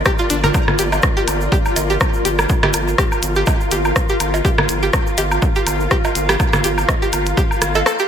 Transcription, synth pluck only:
0, 0, Header, 1, 2, 480
1, 0, Start_track
1, 0, Key_signature, -2, "minor"
1, 0, Tempo, 487805
1, 535, Time_signature, 4, 2, 24, 8
1, 7945, End_track
2, 0, Start_track
2, 0, Title_t, "Synth pluck"
2, 0, Program_c, 0, 84
2, 55, Note_on_c, 0, 67, 100
2, 116, Note_off_c, 0, 67, 0
2, 189, Note_on_c, 0, 65, 80
2, 261, Note_off_c, 0, 65, 0
2, 295, Note_on_c, 0, 62, 75
2, 386, Note_off_c, 0, 62, 0
2, 429, Note_on_c, 0, 70, 79
2, 477, Note_off_c, 0, 70, 0
2, 775, Note_on_c, 0, 67, 78
2, 812, Note_off_c, 0, 67, 0
2, 1149, Note_on_c, 0, 67, 80
2, 1221, Note_off_c, 0, 67, 0
2, 1495, Note_on_c, 0, 67, 80
2, 1532, Note_off_c, 0, 67, 0
2, 1869, Note_on_c, 0, 67, 73
2, 1941, Note_off_c, 0, 67, 0
2, 2215, Note_on_c, 0, 67, 78
2, 2252, Note_off_c, 0, 67, 0
2, 2589, Note_on_c, 0, 67, 80
2, 2661, Note_off_c, 0, 67, 0
2, 2936, Note_on_c, 0, 67, 83
2, 2972, Note_off_c, 0, 67, 0
2, 3309, Note_on_c, 0, 67, 79
2, 3381, Note_off_c, 0, 67, 0
2, 3656, Note_on_c, 0, 67, 73
2, 3692, Note_off_c, 0, 67, 0
2, 4029, Note_on_c, 0, 67, 80
2, 4101, Note_off_c, 0, 67, 0
2, 4375, Note_on_c, 0, 67, 83
2, 4411, Note_off_c, 0, 67, 0
2, 4748, Note_on_c, 0, 67, 75
2, 4821, Note_off_c, 0, 67, 0
2, 5095, Note_on_c, 0, 67, 76
2, 5132, Note_off_c, 0, 67, 0
2, 5469, Note_on_c, 0, 67, 80
2, 5541, Note_off_c, 0, 67, 0
2, 5815, Note_on_c, 0, 67, 86
2, 5851, Note_off_c, 0, 67, 0
2, 6189, Note_on_c, 0, 67, 76
2, 6261, Note_off_c, 0, 67, 0
2, 6536, Note_on_c, 0, 67, 75
2, 6572, Note_off_c, 0, 67, 0
2, 6909, Note_on_c, 0, 67, 75
2, 6981, Note_off_c, 0, 67, 0
2, 7255, Note_on_c, 0, 67, 84
2, 7292, Note_off_c, 0, 67, 0
2, 7629, Note_on_c, 0, 69, 96
2, 7677, Note_off_c, 0, 69, 0
2, 7735, Note_on_c, 0, 69, 83
2, 7796, Note_off_c, 0, 69, 0
2, 7869, Note_on_c, 0, 67, 79
2, 7941, Note_off_c, 0, 67, 0
2, 7945, End_track
0, 0, End_of_file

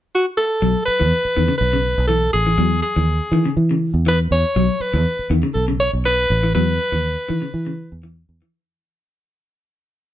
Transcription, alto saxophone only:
0, 0, Header, 1, 2, 480
1, 0, Start_track
1, 0, Tempo, 494234
1, 605, Time_signature, 4, 2, 24, 8
1, 9841, End_track
2, 0, Start_track
2, 0, Title_t, "Alto saxophone"
2, 0, Program_c, 0, 65
2, 143, Note_on_c, 0, 66, 89
2, 247, Note_off_c, 0, 66, 0
2, 362, Note_on_c, 0, 69, 88
2, 807, Note_off_c, 0, 69, 0
2, 828, Note_on_c, 0, 71, 91
2, 1512, Note_off_c, 0, 71, 0
2, 1534, Note_on_c, 0, 71, 86
2, 1989, Note_off_c, 0, 71, 0
2, 2014, Note_on_c, 0, 69, 100
2, 2246, Note_off_c, 0, 69, 0
2, 2261, Note_on_c, 0, 68, 84
2, 2712, Note_off_c, 0, 68, 0
2, 2740, Note_on_c, 0, 68, 67
2, 3426, Note_off_c, 0, 68, 0
2, 3966, Note_on_c, 0, 71, 94
2, 4071, Note_off_c, 0, 71, 0
2, 4193, Note_on_c, 0, 73, 96
2, 4674, Note_on_c, 0, 71, 80
2, 4689, Note_off_c, 0, 73, 0
2, 5154, Note_off_c, 0, 71, 0
2, 5379, Note_on_c, 0, 69, 77
2, 5490, Note_off_c, 0, 69, 0
2, 5632, Note_on_c, 0, 73, 95
2, 5741, Note_off_c, 0, 73, 0
2, 5880, Note_on_c, 0, 71, 106
2, 6326, Note_off_c, 0, 71, 0
2, 6355, Note_on_c, 0, 71, 98
2, 7764, Note_off_c, 0, 71, 0
2, 9841, End_track
0, 0, End_of_file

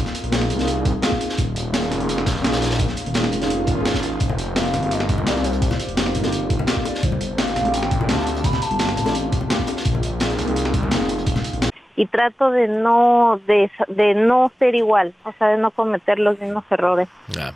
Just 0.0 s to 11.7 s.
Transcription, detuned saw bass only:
0, 0, Header, 1, 2, 480
1, 0, Start_track
1, 0, Tempo, 352941
1, 1884, Time_signature, 4, 2, 24, 8
1, 15920, End_track
2, 0, Start_track
2, 0, Title_t, "Detuned saw bass"
2, 0, Program_c, 0, 39
2, 322, Note_on_c, 0, 34, 108
2, 684, Note_on_c, 0, 36, 89
2, 704, Note_off_c, 0, 34, 0
2, 1265, Note_off_c, 0, 36, 0
2, 1883, Note_on_c, 0, 27, 96
2, 2602, Note_on_c, 0, 29, 89
2, 2622, Note_off_c, 0, 27, 0
2, 3322, Note_on_c, 0, 34, 98
2, 3342, Note_off_c, 0, 29, 0
2, 3904, Note_off_c, 0, 34, 0
2, 4163, Note_on_c, 0, 27, 104
2, 4523, Note_on_c, 0, 29, 90
2, 4543, Note_off_c, 0, 27, 0
2, 5002, Note_on_c, 0, 32, 97
2, 5023, Note_off_c, 0, 29, 0
2, 5704, Note_off_c, 0, 32, 0
2, 5722, Note_on_c, 0, 29, 95
2, 6441, Note_on_c, 0, 31, 88
2, 6462, Note_off_c, 0, 29, 0
2, 7163, Note_on_c, 0, 36, 104
2, 7183, Note_off_c, 0, 31, 0
2, 7745, Note_off_c, 0, 36, 0
2, 8004, Note_on_c, 0, 29, 104
2, 8362, Note_on_c, 0, 31, 91
2, 8383, Note_off_c, 0, 29, 0
2, 8944, Note_off_c, 0, 31, 0
2, 9562, Note_on_c, 0, 31, 95
2, 10282, Note_on_c, 0, 33, 87
2, 10303, Note_off_c, 0, 31, 0
2, 11001, Note_on_c, 0, 38, 100
2, 11022, Note_off_c, 0, 33, 0
2, 11584, Note_off_c, 0, 38, 0
2, 11843, Note_on_c, 0, 31, 100
2, 12202, Note_on_c, 0, 33, 90
2, 12222, Note_off_c, 0, 31, 0
2, 12784, Note_off_c, 0, 33, 0
2, 13403, Note_on_c, 0, 34, 101
2, 14123, Note_on_c, 0, 36, 93
2, 14144, Note_off_c, 0, 34, 0
2, 14844, Note_on_c, 0, 29, 99
2, 14864, Note_off_c, 0, 36, 0
2, 15425, Note_off_c, 0, 29, 0
2, 15684, Note_on_c, 0, 34, 106
2, 15920, Note_off_c, 0, 34, 0
2, 15920, End_track
0, 0, End_of_file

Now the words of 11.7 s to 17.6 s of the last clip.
Y trato de no. De, de no ser igual. O sea, de no cometer los mismos errores.